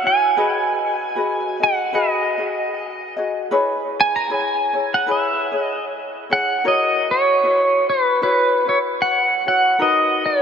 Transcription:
0.03 ukulele E4 F#4 C#5, pedal steel guitar G#5
0.37 ukulele F#4 G#4 B4 D#5
1.15 ukulele F#4 G#4 B4 D#5
1.60 ukulele F#4 G#4 D#5, pedal steel guitar F#5
1.93 ukulele F#4 G#4 B4 D#5, pedal steel guitar D#5
2.38 ukulele F#4 G#4 D#5
3.17 ukulele F#4 G#4 D#5
3.51 ukulele E4 G#4 B4 C#5
4.01 pedal steel guitar G#5
4.16 pedal steel guitar A#5
4.29 ukulele E4 G#4 B4 C#5
4.34 pedal steel guitar G#5
4.73 ukulele E4 G#4 C#5
4.94 pedal steel guitar F#5
5.07 ukulele E4 G#4 B4 C#5
5.11 pedal steel guitar E5
5.52 ukulele E4 G#4 C#5
5.61 pedal steel guitar D#5
6.30 ukulele E4 G#4 C#5, pedal steel guitar F#5
6.64 ukulele E4 F#4 A#4 C#5, pedal steel guitar D#5
7.11 pedal steel guitar C#5
7.43 ukulele E4 F#4 C#5
7.90 pedal steel guitar B4
8.22 ukulele E4 F#4 C#5, pedal steel guitar B4
8.66 ukulele E4 F#4 C#5, pedal steel guitar C#5
9.02 pedal steel guitar F#5
9.46 ukulele E4 F#4 C#5, pedal steel guitar F#5
9.79 ukulele D#4 F#4 A#4 B4, pedal steel guitar D#5
10.26 pedal steel guitar C#5

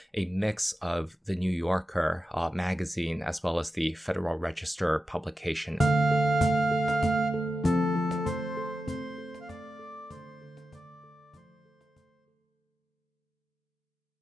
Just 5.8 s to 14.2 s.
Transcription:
Already playing: steel tongue drum D3, accordion F5
5.80 steel tongue drum A3, cajon bass
6.11 steel tongue drum A4
6.41 steel tongue drum A3, cajon bass
6.72 steel tongue drum A4
6.88 cajon slap
7.03 steel tongue drum A3, cajon bass, cajon slap
7.34 steel tongue drum A4
7.64 steel tongue drum F3 C4, accordion A4, cajon bass
7.95 steel tongue drum F3 A4
8.11 cajon slap
8.25 steel tongue drum A3, accordion C5, cajon bass
8.57 steel tongue drum A4
8.87 steel tongue drum A3 C4, accordion C5, cajon bass
9.18 steel tongue drum A4
9.34 cajon slap
9.41 accordion F5
9.49 steel tongue drum A3, accordion D5, cajon bass, cajon slap
9.79 steel tongue drum A4
10.10 steel tongue drum D3 A3, accordion C5, cajon bass
10.42 steel tongue drum D3 A4
10.57 cajon slap
10.72 steel tongue drum A3, accordion D5, cajon bass
10.89 cajon slap
11.04 steel tongue drum A4
11.33 steel tongue drum F3 A3, accordion C5, cajon bass
11.50 cajon slap
11.65 steel tongue drum A4
11.81 cajon slap
11.96 steel tongue drum A3, cajon bass
12.28 steel tongue drum A4

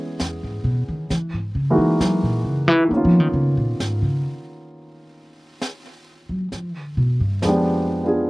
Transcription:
Already playing: grand piano E3 G#3 B3 C#4 G#4
0.20 upright bass E2, snare
0.43 upright bass G#2
0.64 upright bass B2
0.88 upright bass D#3
1.10 upright bass E3, brush sweep, snare
1.34 upright bass G#2
1.55 upright bass C#3
1.70 grand piano E3 G#3 A#3 D#4 F#4
2.01 upright bass F#3, snare
2.23 upright bass A#2
2.44 upright bass C#3
2.68 upright bass E3
2.85 grand piano D#3 A#3
2.90 upright bass D#3, grand piano B3 C#4, brush sweep
2.97 grand piano F4
3.05 upright bass F3
3.20 upright bass D#3
3.33 upright bass C#3
3.57 upright bass A#2
3.80 upright bass G#2, snare
4.02 upright bass C#3
4.70 brush sweep
5.62 snare
6.29 upright bass F#3
6.52 upright bass F3, brush sweep, snare
6.76 upright bass D3
6.97 upright bass B2
7.20 upright bass G2
7.42 upright bass F2, grand piano F3 G#3 B3, snare
7.47 grand piano D4 G4
8.04 grand piano B3 D4 F4 G#4

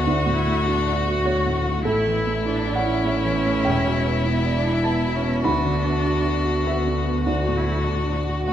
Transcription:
Already playing: double bass D2, violin F#4, string section E5 F#5
0.04 grand piano D2 D5, string section A3, cello F#4
0.26 grand piano A2
0.35 cello E4
0.47 grand piano A3
0.65 cello D4, grand piano F#4
0.86 grand piano D5
0.94 cello F#4
1.08 grand piano F#4
1.25 grand piano A3 C#5
1.46 grand piano A2
1.67 grand piano A3
1.85 double bass A1, grand piano A2 A4, cello E4, string section E4 E5, violin E4
2.07 grand piano E3
2.27 grand piano A3
2.46 cello D4, grand piano E4
2.66 grand piano D5
2.75 cello C#4, grand piano F#5
2.86 grand piano E4
3.04 grand piano A3 E5
3.25 grand piano E3
3.46 grand piano A3
3.64 double bass E1, grand piano E2 G5, string section B3
3.86 grand piano B2
4.06 grand piano B3
4.25 cello B3, grand piano E4
4.46 grand piano D5
4.57 cello D4
4.67 grand piano E4
4.84 grand piano B3 A5, cello E4
5.05 grand piano B2
5.16 cello C#4
5.25 grand piano B3
5.43 double bass D2, grand piano D2 B5, cello D4, string section F#4, violin F#4
5.66 grand piano D3
5.85 grand piano B3
6.07 grand piano F#4
6.26 grand piano D5
6.45 grand piano F#4
6.64 cello B3, grand piano B3 E5
6.87 grand piano D3
7.07 grand piano B3
7.25 grand piano D2 D5, string section A3 D5, violin F#4, cello F#4
7.48 grand piano A2
7.57 cello E4
7.67 grand piano A3
7.85 cello D4, grand piano F#4
8.09 grand piano D5
8.16 cello F#4
8.28 grand piano F#4
8.47 grand piano A3 F#5, violin F#4

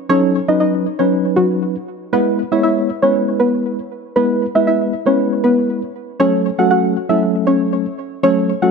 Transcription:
0.09 tine electric piano F#3 C#4 D#4 A4, synth pluck C#4 C#5
0.48 tine electric piano F#3 C#4 D#4 B4, synth pluck D#4 D#5
0.60 synth pluck D#4 D#5
0.99 tine electric piano F#3 C#4 D#4 B4, synth pluck C#4 C#5
1.36 synth pluck F#3 F#4
2.13 tine electric piano G#3 B3 E4 B4, synth pluck B3 B4
2.52 tine electric piano G#3 B3 E4 C#5, synth pluck E4 E5
2.63 synth pluck E4 E5
3.02 tine electric piano G#3 B3 E4 B4, synth pluck C#4 C#5
3.40 synth pluck B3 B4
4.16 tine electric piano G#3 B3 E4 B4, synth pluck B3 B4
4.55 tine electric piano G#3 B3 E4 B4, synth pluck E4 E5
4.67 synth pluck E4 E5
5.06 tine electric piano G#3 B3 E4 B4, synth pluck C#4 C#5
5.44 synth pluck B3 B4
6.20 tine electric piano F#3 A3 C#4 A4, synth pluck C#4 C#5
6.58 tine electric piano F#3 A3 C#4 A4, synth pluck F#4 F#5
6.71 synth pluck F#4 F#5
7.09 tine electric piano F#3 A3 C#4 A4, synth pluck E4 E5
7.47 synth pluck C#4 C#5
8.23 tine electric piano F#3 A3 C#4 A4, synth pluck C#4 C#5
8.62 tine electric piano F#3 A3 C#4 A4, synth pluck F#4 F#5

